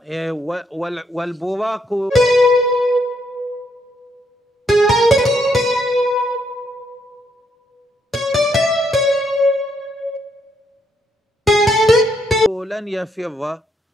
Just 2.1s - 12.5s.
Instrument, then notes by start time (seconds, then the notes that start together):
twelve-string acoustic guitar
2.15 B4
4.69 G#4
4.89 A#4
5.11 C#5
5.18 B4
5.25 C#5
5.55 B4
8.14 C#5
8.34 D5
8.54 E5
8.93 C#5
11.47 G#4
11.67 A4
11.89 B4
12.31 A4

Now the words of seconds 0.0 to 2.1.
إيه، والبراق